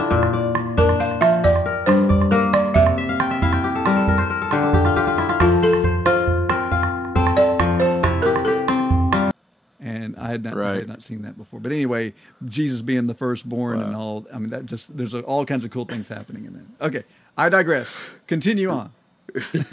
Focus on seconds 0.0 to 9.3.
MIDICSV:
0, 0, Header, 1, 4, 480
1, 0, Start_track
1, 0, Key_signature, -1, "major"
1, 0, Tempo, 439883
1, 125, Time_signature, 12, 3, 24, 8
1, 10159, End_track
2, 0, Start_track
2, 0, Title_t, "Balafon"
2, 0, Program_c, 0, 12
2, 856, Note_on_c, 0, 70, 88
2, 1096, Note_on_c, 0, 77, 91
2, 1099, Note_off_c, 0, 70, 0
2, 1320, Note_on_c, 0, 76, 90
2, 1340, Note_off_c, 0, 77, 0
2, 1548, Note_off_c, 0, 76, 0
2, 1573, Note_on_c, 0, 74, 97
2, 2033, Note_on_c, 0, 72, 88
2, 2067, Note_off_c, 0, 74, 0
2, 2521, Note_on_c, 0, 70, 73
2, 2537, Note_off_c, 0, 72, 0
2, 2765, Note_on_c, 0, 74, 88
2, 2774, Note_off_c, 0, 70, 0
2, 2993, Note_on_c, 0, 76, 85
2, 3016, Note_off_c, 0, 74, 0
2, 4401, Note_off_c, 0, 76, 0
2, 5912, Note_on_c, 0, 65, 86
2, 6148, Note_on_c, 0, 69, 95
2, 6150, Note_off_c, 0, 65, 0
2, 6608, Note_on_c, 0, 72, 78
2, 6635, Note_off_c, 0, 69, 0
2, 6834, Note_off_c, 0, 72, 0
2, 8038, Note_on_c, 0, 74, 107
2, 8507, Note_on_c, 0, 72, 99
2, 8538, Note_off_c, 0, 74, 0
2, 8963, Note_off_c, 0, 72, 0
2, 8972, Note_on_c, 0, 70, 95
2, 9212, Note_off_c, 0, 70, 0
2, 9218, Note_on_c, 0, 69, 86
2, 9677, Note_off_c, 0, 69, 0
2, 10159, End_track
3, 0, Start_track
3, 0, Title_t, "Kora"
3, 0, Program_c, 1, 46
3, 0, Note_on_c, 1, 50, 83
3, 0, Note_on_c, 1, 62, 62
3, 0, Note_on_c, 1, 64, 69
3, 0, Note_on_c, 1, 65, 67
3, 0, Note_on_c, 1, 67, 73
3, 0, Note_on_c, 1, 69, 71
3, 0, Note_on_c, 1, 70, 66
3, 115, Note_on_c, 1, 46, 81
3, 180, Note_off_c, 1, 50, 0
3, 180, Note_off_c, 1, 69, 0
3, 308, Note_off_c, 1, 70, 0
3, 362, Note_on_c, 1, 74, 64
3, 840, Note_off_c, 1, 62, 0
3, 845, Note_on_c, 1, 62, 83
3, 1086, Note_on_c, 1, 72, 57
3, 1179, Note_off_c, 1, 67, 0
3, 1320, Note_on_c, 1, 53, 77
3, 1385, Note_off_c, 1, 64, 0
3, 1409, Note_off_c, 1, 65, 0
3, 1566, Note_on_c, 1, 67, 61
3, 1572, Note_off_c, 1, 74, 0
3, 1624, Note_off_c, 1, 46, 0
3, 1624, Note_off_c, 1, 53, 0
3, 1808, Note_on_c, 1, 70, 60
3, 2042, Note_on_c, 1, 43, 82
3, 2282, Note_on_c, 1, 74, 68
3, 2381, Note_off_c, 1, 72, 0
3, 2523, Note_off_c, 1, 70, 0
3, 2527, Note_on_c, 1, 58, 81
3, 2527, Note_on_c, 1, 70, 65
3, 2677, Note_off_c, 1, 62, 0
3, 3007, Note_on_c, 1, 48, 84
3, 3067, Note_off_c, 1, 43, 0
3, 3107, Note_off_c, 1, 67, 0
3, 3249, Note_on_c, 1, 76, 70
3, 3370, Note_on_c, 1, 77, 61
3, 3490, Note_on_c, 1, 79, 69
3, 3491, Note_off_c, 1, 74, 0
3, 3607, Note_off_c, 1, 76, 0
3, 3611, Note_on_c, 1, 76, 63
3, 3677, Note_off_c, 1, 77, 0
3, 3732, Note_on_c, 1, 64, 77
3, 3733, Note_on_c, 1, 77, 66
3, 3850, Note_off_c, 1, 79, 0
3, 3854, Note_on_c, 1, 79, 62
3, 3916, Note_off_c, 1, 70, 0
3, 3970, Note_on_c, 1, 67, 66
3, 4096, Note_on_c, 1, 69, 73
3, 4161, Note_off_c, 1, 58, 0
3, 4214, Note_on_c, 1, 55, 69
3, 4216, Note_on_c, 1, 70, 61
3, 4323, Note_off_c, 1, 69, 0
3, 4327, Note_on_c, 1, 69, 62
3, 4452, Note_off_c, 1, 70, 0
3, 4456, Note_on_c, 1, 70, 69
3, 4509, Note_off_c, 1, 48, 0
3, 4509, Note_off_c, 1, 55, 0
3, 4566, Note_on_c, 1, 72, 64
3, 4688, Note_off_c, 1, 70, 0
3, 4692, Note_on_c, 1, 70, 61
3, 4739, Note_off_c, 1, 76, 0
3, 4758, Note_off_c, 1, 69, 0
3, 4819, Note_on_c, 1, 69, 68
3, 4823, Note_off_c, 1, 77, 0
3, 4871, Note_off_c, 1, 79, 0
3, 4933, Note_off_c, 1, 67, 0
3, 4936, Note_on_c, 1, 50, 75
3, 4938, Note_on_c, 1, 67, 68
3, 5049, Note_off_c, 1, 69, 0
3, 5054, Note_on_c, 1, 69, 61
3, 5119, Note_off_c, 1, 70, 0
3, 5167, Note_off_c, 1, 67, 0
3, 5171, Note_on_c, 1, 67, 65
3, 5295, Note_on_c, 1, 65, 69
3, 5360, Note_off_c, 1, 64, 0
3, 5410, Note_off_c, 1, 67, 0
3, 5412, Note_off_c, 1, 65, 0
3, 5414, Note_on_c, 1, 67, 67
3, 5417, Note_on_c, 1, 65, 77
3, 5529, Note_off_c, 1, 65, 0
3, 5533, Note_on_c, 1, 65, 65
3, 5651, Note_on_c, 1, 64, 69
3, 5768, Note_off_c, 1, 65, 0
3, 5772, Note_on_c, 1, 65, 63
3, 5862, Note_off_c, 1, 72, 0
3, 5893, Note_off_c, 1, 69, 0
3, 5896, Note_on_c, 1, 53, 74
3, 5897, Note_on_c, 1, 69, 67
3, 5949, Note_off_c, 1, 50, 0
3, 5961, Note_off_c, 1, 64, 0
3, 6137, Note_on_c, 1, 72, 66
3, 6370, Note_off_c, 1, 72, 0
3, 6375, Note_on_c, 1, 72, 66
3, 6609, Note_off_c, 1, 65, 0
3, 6613, Note_on_c, 1, 65, 84
3, 6614, Note_off_c, 1, 65, 0
3, 6614, Note_on_c, 1, 65, 75
3, 6955, Note_off_c, 1, 67, 0
3, 7089, Note_on_c, 1, 60, 79
3, 7091, Note_on_c, 1, 70, 60
3, 7157, Note_off_c, 1, 69, 0
3, 7322, Note_off_c, 1, 65, 0
3, 7327, Note_on_c, 1, 65, 71
3, 7671, Note_off_c, 1, 72, 0
3, 7802, Note_off_c, 1, 60, 0
3, 7807, Note_on_c, 1, 60, 84
3, 7807, Note_on_c, 1, 69, 70
3, 7872, Note_off_c, 1, 70, 0
3, 8045, Note_off_c, 1, 69, 0
3, 8050, Note_on_c, 1, 69, 65
3, 8277, Note_off_c, 1, 53, 0
3, 8290, Note_on_c, 1, 53, 88
3, 8521, Note_off_c, 1, 69, 0
3, 8526, Note_on_c, 1, 69, 74
3, 8764, Note_on_c, 1, 48, 81
3, 8767, Note_on_c, 1, 64, 68
3, 8824, Note_off_c, 1, 53, 0
3, 8832, Note_off_c, 1, 65, 0
3, 9010, Note_on_c, 1, 67, 66
3, 9243, Note_off_c, 1, 67, 0
3, 9248, Note_on_c, 1, 67, 65
3, 9473, Note_off_c, 1, 60, 0
3, 9478, Note_on_c, 1, 60, 81
3, 9480, Note_off_c, 1, 60, 0
3, 9480, Note_on_c, 1, 60, 74
3, 9959, Note_on_c, 1, 55, 83
3, 9959, Note_on_c, 1, 65, 59
3, 9964, Note_off_c, 1, 69, 0
3, 10025, Note_off_c, 1, 64, 0
3, 10159, Note_off_c, 1, 48, 0
3, 10159, Note_off_c, 1, 55, 0
3, 10159, Note_off_c, 1, 60, 0
3, 10159, Note_off_c, 1, 65, 0
3, 10159, Note_off_c, 1, 67, 0
3, 10159, End_track
4, 0, Start_track
4, 0, Title_t, "Calabash"
4, 126, Note_on_c, 9, 36, 57
4, 236, Note_off_c, 9, 36, 0
4, 250, Note_on_c, 9, 38, 50
4, 359, Note_off_c, 9, 38, 0
4, 603, Note_on_c, 9, 38, 57
4, 712, Note_off_c, 9, 38, 0
4, 728, Note_on_c, 9, 38, 17
4, 837, Note_off_c, 9, 38, 0
4, 849, Note_on_c, 9, 36, 62
4, 958, Note_off_c, 9, 36, 0
4, 974, Note_on_c, 9, 38, 43
4, 1083, Note_off_c, 9, 38, 0
4, 1215, Note_on_c, 9, 38, 19
4, 1324, Note_off_c, 9, 38, 0
4, 1333, Note_on_c, 9, 38, 67
4, 1442, Note_off_c, 9, 38, 0
4, 1463, Note_on_c, 9, 38, 17
4, 1572, Note_off_c, 9, 38, 0
4, 1579, Note_on_c, 9, 36, 59
4, 1688, Note_off_c, 9, 36, 0
4, 1699, Note_on_c, 9, 38, 42
4, 1808, Note_off_c, 9, 38, 0
4, 2061, Note_on_c, 9, 38, 54
4, 2170, Note_off_c, 9, 38, 0
4, 2294, Note_on_c, 9, 36, 64
4, 2294, Note_on_c, 9, 38, 20
4, 2403, Note_off_c, 9, 36, 0
4, 2403, Note_off_c, 9, 38, 0
4, 2417, Note_on_c, 9, 38, 48
4, 2526, Note_off_c, 9, 38, 0
4, 2769, Note_on_c, 9, 38, 61
4, 2878, Note_off_c, 9, 38, 0
4, 3005, Note_on_c, 9, 36, 67
4, 3115, Note_off_c, 9, 36, 0
4, 3127, Note_on_c, 9, 38, 50
4, 3236, Note_off_c, 9, 38, 0
4, 3492, Note_on_c, 9, 38, 60
4, 3601, Note_off_c, 9, 38, 0
4, 3607, Note_on_c, 9, 38, 17
4, 3716, Note_off_c, 9, 38, 0
4, 3733, Note_on_c, 9, 36, 66
4, 3842, Note_off_c, 9, 36, 0
4, 3848, Note_on_c, 9, 38, 46
4, 3957, Note_off_c, 9, 38, 0
4, 4207, Note_on_c, 9, 38, 64
4, 4316, Note_off_c, 9, 38, 0
4, 4446, Note_on_c, 9, 36, 66
4, 4555, Note_off_c, 9, 36, 0
4, 4563, Note_on_c, 9, 38, 44
4, 4672, Note_off_c, 9, 38, 0
4, 4923, Note_on_c, 9, 38, 55
4, 5032, Note_off_c, 9, 38, 0
4, 5164, Note_on_c, 9, 36, 62
4, 5164, Note_on_c, 9, 38, 19
4, 5273, Note_off_c, 9, 36, 0
4, 5273, Note_off_c, 9, 38, 0
4, 5291, Note_on_c, 9, 38, 42
4, 5400, Note_off_c, 9, 38, 0
4, 5417, Note_on_c, 9, 36, 38
4, 5526, Note_off_c, 9, 36, 0
4, 5538, Note_on_c, 9, 36, 41
4, 5647, Note_off_c, 9, 36, 0
4, 5657, Note_on_c, 9, 38, 49
4, 5766, Note_off_c, 9, 38, 0
4, 5777, Note_on_c, 9, 38, 49
4, 5886, Note_off_c, 9, 38, 0
4, 5895, Note_on_c, 9, 36, 61
4, 5895, Note_on_c, 9, 38, 58
4, 6004, Note_off_c, 9, 36, 0
4, 6004, Note_off_c, 9, 38, 0
4, 6137, Note_on_c, 9, 38, 20
4, 6246, Note_off_c, 9, 38, 0
4, 6257, Note_on_c, 9, 38, 46
4, 6366, Note_off_c, 9, 38, 0
4, 6371, Note_on_c, 9, 36, 56
4, 6480, Note_off_c, 9, 36, 0
4, 6612, Note_on_c, 9, 38, 57
4, 6721, Note_off_c, 9, 38, 0
4, 6730, Note_on_c, 9, 38, 17
4, 6839, Note_off_c, 9, 38, 0
4, 6846, Note_on_c, 9, 36, 62
4, 6955, Note_off_c, 9, 36, 0
4, 7088, Note_on_c, 9, 38, 66
4, 7197, Note_off_c, 9, 38, 0
4, 7328, Note_on_c, 9, 36, 64
4, 7437, Note_off_c, 9, 36, 0
4, 7456, Note_on_c, 9, 38, 51
4, 7565, Note_off_c, 9, 38, 0
4, 7692, Note_on_c, 9, 38, 18
4, 7801, Note_off_c, 9, 38, 0
4, 7809, Note_on_c, 9, 36, 63
4, 7918, Note_off_c, 9, 36, 0
4, 7930, Note_on_c, 9, 38, 57
4, 8039, Note_off_c, 9, 38, 0
4, 8169, Note_on_c, 9, 38, 20
4, 8278, Note_off_c, 9, 38, 0
4, 8289, Note_on_c, 9, 36, 69
4, 8289, Note_on_c, 9, 38, 69
4, 8398, Note_off_c, 9, 36, 0
4, 8398, Note_off_c, 9, 38, 0
4, 8412, Note_on_c, 9, 38, 23
4, 8521, Note_off_c, 9, 38, 0
4, 8771, Note_on_c, 9, 36, 66
4, 8771, Note_on_c, 9, 38, 64
4, 8880, Note_off_c, 9, 36, 0
4, 8880, Note_off_c, 9, 38, 0
4, 9004, Note_on_c, 9, 38, 22
4, 9113, Note_off_c, 9, 38, 0
4, 9120, Note_on_c, 9, 38, 53
4, 9229, Note_off_c, 9, 38, 0
4, 9475, Note_on_c, 9, 38, 72
4, 9584, Note_off_c, 9, 38, 0
4, 9597, Note_on_c, 9, 38, 20
4, 9706, Note_off_c, 9, 38, 0
4, 9717, Note_on_c, 9, 36, 66
4, 9827, Note_off_c, 9, 36, 0
4, 9958, Note_on_c, 9, 38, 82
4, 10067, Note_off_c, 9, 38, 0
4, 10159, End_track
0, 0, End_of_file